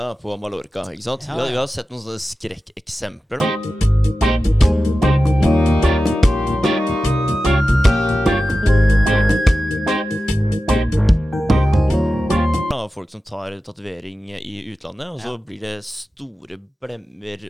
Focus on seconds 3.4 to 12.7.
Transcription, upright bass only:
3.81 4.03 G#1 loud
4.21 4.43 A#1 medium
4.45 4.61 G#1 medium
4.62 4.99 D#2 medium
5.02 5.40 C#2 medium
5.42 5.80 D#2 loud
5.83 6.05 D#2 loud
6.23 6.61 A#1 medium
7.04 7.26 C2 medium
7.45 7.67 C#2 medium
7.69 7.84 C2 medium
7.85 8.23 A#1 loud
8.26 8.64 G1 medium
8.66 9.04 G#1 loud
9.07 9.29 G#1 medium
9.47 9.85 D#2 loud
10.28 10.50 G#1 medium
10.68 10.90 A#1 medium
10.92 11.08 G#1 medium
11.09 11.47 D#2 medium
11.50 11.88 C#2 medium
11.90 12.28 D#2 loud
12.30 12.53 D#2 medium

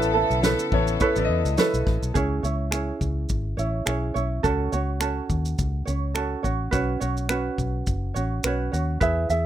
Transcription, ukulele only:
0.00 0.15 E4 loud
0.00 0.12 A4 medium
0.00 0.14 B4 medium
0.00 0.13 C#5 medium
0.14 0.42 E4 soft
0.14 0.42 A4 medium
0.14 0.43 B4 medium
0.42 1.01 E4 medium
0.42 1.01 A4 medium
0.42 1.00 B4 medium
0.42 1.00 C#5 medium
1.00 1.58 E4 medium
1.00 1.58 A4 medium
1.00 1.58 B4 medium
1.00 1.57 C#5 medium
1.57 2.15 E4 medium
1.57 2.15 A4 medium
1.57 2.14 B4 medium
1.57 2.16 C#5 medium
2.14 2.44 C#4 medium
2.14 2.43 E4 medium
2.14 2.43 G#4 medium
2.14 2.42 C#5 medium
2.43 2.71 C#4 soft
2.43 2.72 E4 soft
2.43 2.72 C#5 soft
2.71 3.60 C#4 medium
2.71 3.58 E4 medium
2.71 3.57 G#4 medium
2.71 3.57 C#5 medium
3.57 3.86 C#4 soft
3.57 3.86 E4 soft
3.57 3.85 C#5 medium
3.86 4.15 C#4 medium
3.86 4.14 E4 medium
3.86 4.15 G#4 medium
3.86 4.13 C#5 medium
4.14 4.43 C#4 soft
4.14 4.44 E4 soft
4.14 4.43 C#5 soft
4.43 4.72 C#4 medium
4.43 4.72 F#4 medium
4.43 4.72 A4 medium
4.43 4.71 C#5 medium
4.72 5.00 C#4 soft
4.72 5.01 F#4 soft
4.72 5.01 C#5 medium
5.00 5.87 C#4 medium
5.00 5.87 F#4 medium
5.00 5.85 A4 medium
5.00 5.85 C#5 medium
5.85 6.14 C#4 soft
5.85 6.14 C#5 medium
6.14 6.44 C#4 medium
6.14 6.43 F#4 medium
6.14 6.44 A4 medium
6.14 6.42 C#5 medium
6.43 6.71 C#4 soft
6.43 6.71 F#4 soft
6.43 6.72 C#5 soft
6.71 7.01 C#4 medium
6.71 7.01 F#4 medium
6.71 7.00 B4 medium
6.71 6.99 C#5 medium
7.00 7.29 C#4 soft
7.00 7.30 F#4 soft
7.00 7.29 C#5 soft
7.29 8.16 C#4 medium
7.29 8.15 F#4 medium
7.29 8.17 B4 medium
7.29 8.13 C#5 medium
8.14 8.44 C#4 soft
8.14 8.44 F#4 soft
8.14 8.43 C#5 medium
8.44 8.73 C#4 medium
8.44 8.72 F#4 medium
8.44 8.73 B4 medium
8.44 8.71 C#5 medium
8.72 9.01 C#4 soft
8.72 9.01 F#4 soft
8.72 9.00 C#5 soft
9.00 9.30 E4 medium
9.00 9.30 G#4 medium
9.00 9.29 B4 medium
9.00 9.29 E5 medium
9.30 9.46 E4 soft
9.30 9.46 G#4 soft
9.30 9.46 E5 medium

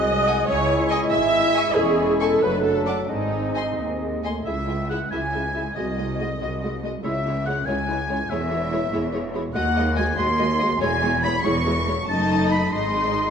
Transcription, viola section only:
0.00 0.49 D#5 loud
0.48 0.90 C#5 loud
0.90 0.98 D#5 loud
1.11 1.75 E5 loud
1.76 2.21 G#4 loud
2.20 2.42 A4 medium
2.42 2.64 B4 medium
2.64 2.86 A4 medium
2.86 2.94 D4 medium
3.09 3.77 D#4 medium
4.46 4.54 E4 medium
4.46 4.54 G#4 medium
4.67 4.76 E4 medium
4.67 4.75 G#4 soft
4.89 4.97 E4 medium
4.89 4.97 G#4 medium
5.11 5.19 E4 medium
5.11 5.19 G#4 medium
5.33 5.41 E4 medium
5.33 5.41 G#4 medium
5.55 5.63 E4 medium
5.55 5.63 G#4 soft
5.77 5.85 G#3 medium
5.77 5.85 F#4 medium
5.98 6.06 G#3 soft
5.98 6.06 F#4 soft
6.19 6.28 G#3 medium
6.19 6.27 F#4 medium
6.41 6.49 G#3 medium
6.41 6.49 F#4 medium
6.62 6.70 G#3 medium
6.62 6.70 F#4 medium
6.83 6.91 G#3 soft
6.83 6.91 F#4 soft
7.04 7.12 G#3 medium
7.04 7.12 E4 medium
7.25 7.33 G#3 medium
7.25 7.33 E4 medium
7.46 7.54 G#3 medium
7.46 7.54 E4 medium
7.68 7.76 G#3 medium
7.68 7.76 E4 medium
7.88 7.96 G#3 medium
7.88 7.96 E4 medium
8.09 8.17 G#3 medium
8.09 8.18 E4 medium
8.31 8.39 G#3 medium
8.31 8.39 E4 medium
8.51 8.59 G#3 medium
8.51 8.59 E4 medium
8.72 8.80 G#3 medium
8.72 8.80 E4 medium
8.92 9.00 G#3 medium
8.92 9.00 E4 medium
9.13 9.22 G#3 medium
9.13 9.21 E4 medium
9.34 9.42 G#3 medium
9.34 9.42 E4 medium
9.55 9.63 G#3 medium
9.55 9.63 F#4 medium
9.76 9.84 G#3 medium
9.76 9.84 F#4 medium
9.97 10.05 G#3 medium
9.97 10.05 F#4 medium
10.17 10.26 G#3 medium
10.17 10.25 F#4 medium
10.39 10.47 G#3 medium
10.39 10.47 F#4 medium
10.60 10.69 G#3 medium
10.60 10.68 F#4 medium
10.81 10.89 G#3 medium
10.81 10.89 E4 medium
11.02 11.10 G#3 medium
11.02 11.11 E4 medium
11.24 11.32 G#3 medium
11.24 11.32 E4 medium
11.45 11.53 G#3 medium
11.45 11.53 E4 medium
11.66 11.74 G#3 medium
11.66 11.74 E4 medium
11.87 11.95 G#3 medium
11.87 11.95 E4 medium
12.09 12.69 A3 medium
12.09 12.69 D#4 medium
12.73 13.30 G#3 medium
12.73 13.30 D#4 medium

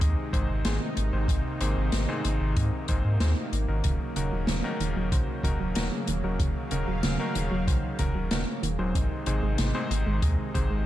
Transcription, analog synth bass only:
0.01 0.15 D#2 loud
0.33 0.47 G#1 medium
0.49 0.63 G#1 medium
0.65 0.79 G#1 loud
0.97 1.11 G#1 medium
1.13 1.27 G#1 medium
1.28 1.42 G#1 loud
1.61 1.75 G#1 medium
1.77 1.90 G#1 medium
1.93 2.06 G#1 loud
2.25 2.38 G#1 medium
2.41 2.54 G#1 medium
2.57 2.70 G#2 loud
2.89 3.02 G#1 medium
3.05 3.18 G#2 medium
3.20 3.34 D#2 loud
3.53 3.66 G#1 medium
3.68 3.82 G#1 medium
3.85 3.98 D#1 loud
4.16 4.30 D#1 medium
4.32 4.46 D#1 medium
4.48 4.62 D#1 loud
4.80 4.94 D#1 medium
4.96 5.10 D#1 medium
5.12 5.26 A#1 loud
5.43 5.57 D#1 medium
5.60 5.74 D#1 medium
5.76 5.89 D#1 loud
6.08 6.21 D#1 loud
6.24 6.37 D#1 medium
6.40 6.53 D#1 loud
6.72 6.85 D#1 medium
6.88 7.01 D#1 medium
7.04 7.17 D#1 loud
7.36 7.49 D#1 medium
7.51 7.65 D#1 medium
7.67 7.81 A#1 loud
7.99 8.13 D#1 medium
8.15 8.29 D#1 medium
8.31 8.45 D#1 loud
8.63 8.77 D#1 medium
8.79 8.93 D#1 medium
8.95 9.09 G#1 loud
9.27 9.40 G#1 loud
9.43 9.56 G#1 medium
9.59 9.72 G#1 loud
9.91 10.04 G#1 medium
10.07 10.20 G#1 medium
10.22 10.36 D#2 loud
10.55 10.68 G#1 loud
10.70 10.84 G#1 medium

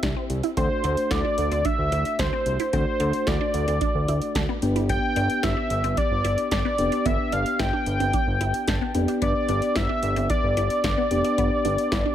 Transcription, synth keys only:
0.00 0.53 C4 medium
0.00 0.53 E4 medium
0.00 0.53 G4 medium
0.57 2.69 A3 medium
0.57 2.69 D4 medium
0.57 2.69 F#4 medium
2.73 4.59 A3 medium
2.73 4.59 D4 medium
2.73 4.59 F#4 medium
4.62 6.75 B3 medium
4.62 6.75 D4 medium
4.62 6.75 G4 medium
6.79 8.91 B3 medium
6.79 8.91 D4 medium
6.79 8.91 G4 medium
8.68 8.93 A5 medium
8.95 11.07 B3 medium
8.95 11.07 D4 medium
8.95 11.07 G4 medium
8.95 9.20 G5 medium
11.11 12.14 B3 medium
11.11 12.14 D4 medium
11.11 12.14 G4 medium

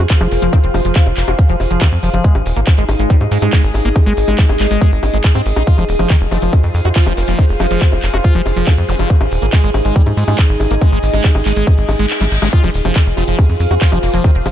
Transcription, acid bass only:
0.21 0.28 F3 loud
0.42 0.52 F3 medium
0.53 0.60 D#3 medium
0.74 0.81 F3 medium
0.85 0.95 F3 medium
0.96 1.06 F4 medium
1.28 1.32 F#4 medium
1.49 1.56 F3 loud
1.71 1.81 F3 medium
1.81 1.88 D#3 medium
2.03 2.10 F3 medium
2.14 2.24 F3 medium
2.24 2.34 G#3 medium
2.56 2.61 A#3 medium
2.78 2.85 G#3 loud
2.99 3.09 G#3 medium
3.10 3.17 G3 medium
3.31 3.38 G#3 medium
3.42 3.52 G#3 medium
3.53 3.63 G#3 medium
3.85 3.89 A#3 medium
4.06 4.13 G#3 loud
4.28 4.38 G#3 medium
4.39 4.46 G3 medium
4.60 4.67 G#3 medium
4.71 4.81 G#3 medium
5.14 5.18 G#3 medium
5.35 5.42 C4 loud
5.56 5.63 D#4 medium
5.67 5.77 F4 medium
5.78 5.85 F3 loud
5.99 6.09 F3 medium
6.10 6.17 D#3 medium
6.31 6.38 F3 medium
6.42 6.52 F3 medium
6.85 6.89 F#4 medium
6.96 7.06 F4 medium
7.06 7.13 F3 loud
7.28 7.38 F3 medium
7.39 7.46 D#3 medium
7.60 7.67 F3 medium
7.71 7.81 F3 medium
8.14 8.18 F#4 medium
8.24 8.34 F4 medium
8.35 8.42 F3 loud
8.56 8.67 F3 medium
8.67 8.74 D#3 medium
8.89 8.96 F3 medium
8.99 9.09 F3 medium
9.42 9.46 A#3 medium
9.53 9.63 G#3 medium
9.64 9.71 G#3 loud
9.85 9.95 G#3 medium
9.96 10.03 G3 medium
10.17 10.24 G#3 medium
10.28 10.38 G#3 medium
10.71 10.75 A#3 medium
10.81 10.92 G#3 medium
10.92 10.99 G#3 loud
11.14 11.24 G#3 medium
11.24 11.31 G3 medium
11.46 11.53 G#3 medium
11.56 11.67 G#3 medium
11.99 12.06 G#3 medium
12.21 12.25 G3 medium
12.42 12.49 G#3 medium
12.53 12.63 F4 medium
12.64 12.71 F3 loud
12.85 12.95 F3 medium
12.96 13.03 D#3 medium
13.17 13.24 F3 medium
13.28 13.38 F3 medium
13.71 13.75 F#4 medium
13.81 13.92 F4 medium
13.92 13.99 F3 loud
14.14 14.24 F3 medium
14.24 14.31 D#3 medium
14.46 14.52 F3 medium

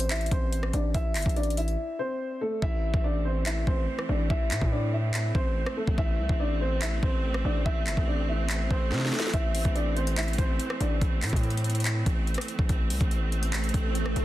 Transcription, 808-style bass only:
0.00 0.29 A1 loud
0.31 0.72 A1 loud
0.73 0.94 A1 loud
0.94 1.17 A1 loud
1.15 1.25 G1 loud
1.26 1.76 A1 loud
2.62 2.92 A1 loud
2.94 3.64 A1 loud
3.67 3.87 A1 loud
4.09 4.29 A1 loud
4.30 4.53 A1 loud
4.51 4.61 A2 loud
4.61 5.32 A2 loud
5.35 5.65 A1 loud
5.87 5.97 A1 loud
5.98 6.20 A1 loud
6.19 6.29 C2 loud
6.29 7.00 A1 loud
7.03 7.43 A1 loud
7.45 7.65 A1 loud
7.66 7.88 A1 loud
7.87 7.97 G1 loud
7.97 8.68 A1 loud
8.71 8.93 A1 loud
8.92 9.12 C3 loud
9.34 9.64 A1 loud
9.65 10.36 A1 loud
10.38 10.59 A1 loud
10.80 11.01 A1 loud
11.01 11.24 A1 loud
11.22 11.32 A2 loud
11.33 12.03 A2 loud
12.06 12.37 A1 loud
12.59 12.69 A1 loud
12.69 12.92 A1 loud
12.90 13.00 C2 loud
13.01 13.71 A1 loud
13.74 14.14 A1 loud
14.16 14.25 A1 loud

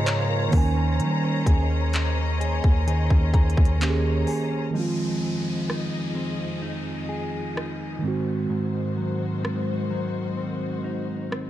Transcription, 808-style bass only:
0.00 0.49 G#2 loud
0.53 1.02 D#2 loud
1.00 1.45 G3 medium
1.47 2.60 D#2 loud
2.64 3.09 D#2 loud
3.11 3.33 D#2 loud
3.34 3.57 D#2 loud
3.58 4.25 D#2 loud

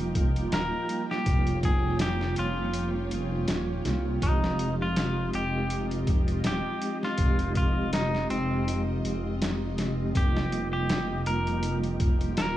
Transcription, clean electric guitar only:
0.54 1.04 A#4 medium
1.11 1.59 G4 medium
1.65 1.98 G#4 medium
2.01 2.34 G4 medium
2.39 2.90 F4 medium
4.23 4.74 D#4 medium
4.82 5.29 F4 medium
5.35 5.86 G4 medium
6.47 6.97 G4 medium
7.04 7.52 F4 medium
7.57 7.90 F4 medium
7.94 8.27 D#4 medium
8.30 8.82 C4 medium
10.17 10.67 G4 loud
10.73 11.21 G4 loud
11.27 11.78 A#4 medium
12.38 12.56 A#4 loud

